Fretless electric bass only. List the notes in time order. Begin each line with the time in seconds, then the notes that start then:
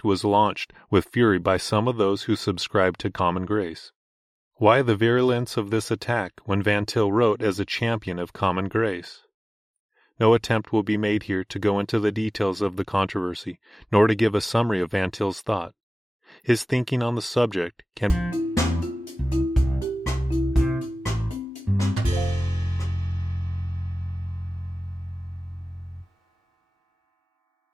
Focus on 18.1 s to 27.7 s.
Already playing: F3
18.57 E2
19.19 C2
19.56 C2
20.06 C2
20.56 C3
21.05 A1
21.67 G2
22.05 F1